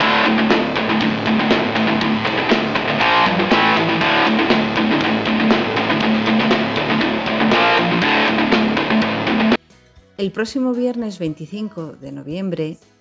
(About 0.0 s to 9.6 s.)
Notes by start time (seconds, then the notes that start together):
0.00 D1 D2 A2 D3, kick, ride
0.25 D1 D2 A2, ride
0.38 D2 A2
0.50 D1 D2 A2, snare, ride
0.76 D2 A2, kick, ride
0.89 D2 A2
1.01 A1 D2 A2, kick, ride
1.26 D1 D2 A2, kick, ride
1.39 D2 A2
1.51 G1 D2 A2, snare, ride
1.75 A1 D2 A2, ride
1.87 D2 A2
2.01 D1 D2 A2, kick, ride
2.25 C2 D2 A2, ride
2.38 D2 A2
2.49 D1 D2 A2, snare, ride
2.75 D1 D2 A2, kick, ride
2.88 D2 A2
3.00 A#1 A#2 F3 A#3, kick, ride
3.26 G2 A#2 F3, kick, ride
3.39 A#2 F3
3.51 A1 A2 E3 A3, snare, ride
3.76 A1 A2 E3, ride
3.89 A2 E3
4.01 D1 D2 A2 D3, kick, ride
4.26 D1 D2 A2, ride
4.39 D2 A2
4.50 D1 D2 A2, snare, ride
4.76 D2 A2, kick, ride
4.91 D2 A2
5.01 A1 D2 A2, kick, ride
5.25 D1 D2 A2, kick, ride
5.40 D2 A2
5.50 G1 D2 A2, snare, ride
5.75 A1 D2 A2, ride
5.90 D2 A2
6.00 D1 D2 A2, kick, ride
6.13 snare
6.26 C2 D2 A2, ride
6.39 D2 A2, snare
6.51 D1 D2 A2, snare, ride
6.76 D1 D2 A2, kick, ride
6.90 D2 A2
7.01 D1 D2 A2, kick, ride
7.26 C2 D2 A2, kick, ride
7.40 D2 A2
7.51 A#1 A#2 F3 A#3, snare, ride
7.77 A#1 A#2 F3, ride
7.91 A#2 F3
8.02 D1 D2 A2 D3, kick, ride
8.27 D1 D2 A2, ride
8.39 D2 A2
8.52 D1 D2 A2, snare, ride
8.77 D2 A2, kick, ride
8.90 D2 A2
9.02 A1 D2 A2, kick, ride
9.27 D1 D2 A2, kick, ride
9.40 D2 A2
9.52 G1 D2 A2, snare, ride